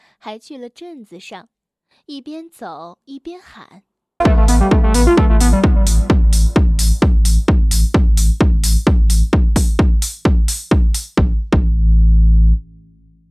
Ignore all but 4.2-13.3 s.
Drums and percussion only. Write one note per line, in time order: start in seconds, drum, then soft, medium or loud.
4.25 kick loud
4.48 open hi-hat loud
4.71 kick loud
4.94 open hi-hat loud
5.17 kick loud
5.41 open hi-hat loud
5.64 kick loud
5.87 open hi-hat loud
6.10 kick loud
6.33 open hi-hat loud
6.56 kick loud
6.79 open hi-hat loud
7.02 kick loud
7.25 open hi-hat loud
7.48 kick loud
7.71 open hi-hat loud
7.94 kick loud
8.17 open hi-hat loud
8.41 kick loud
8.64 open hi-hat loud
8.87 kick loud
9.10 open hi-hat loud
9.33 kick loud
9.56 kick medium
9.56 open hi-hat loud
9.79 kick loud
10.02 open hi-hat loud
10.25 kick loud
10.48 open hi-hat loud
10.71 kick loud
10.95 open hi-hat loud
11.17 kick loud
11.53 kick loud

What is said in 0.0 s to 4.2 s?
还去了镇子上，一边走一边喊，